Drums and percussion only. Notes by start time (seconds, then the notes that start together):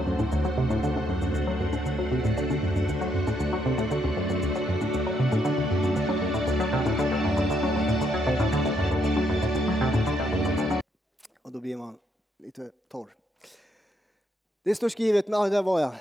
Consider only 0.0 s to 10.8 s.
0.19 low bongo, shaker
0.32 shaker
0.45 shaker
0.70 shaker
0.83 shaker
0.96 low bongo
1.22 shaker
1.35 shaker
1.73 low bongo, shaker
1.86 shaker
2.24 shaker
2.37 shaker
2.50 low bongo, shaker
2.76 shaker
2.89 shaker
3.02 shaker
3.27 low bongo, shaker
3.40 shaker
3.78 shaker
3.91 shaker
4.04 low bongo
4.30 shaker
4.42 shaker
4.55 shaker
4.81 low bongo, shaker
4.94 shaker
5.32 low bongo, shaker
5.45 shaker
5.83 shaker
5.96 shaker
6.09 low bongo
6.35 shaker
6.47 shaker
6.60 shaker
6.86 low bongo, shaker
6.99 shaker
7.37 shaker
7.50 shaker
7.63 low bongo
7.88 shaker
8.01 shaker
8.40 low bongo, shaker
8.52 shaker
8.65 shaker
8.91 shaker
9.04 shaker
9.17 low bongo
9.42 shaker
9.55 shaker
9.93 low bongo, shaker
10.06 shaker
10.45 shaker
10.58 shaker
10.70 low bongo, shaker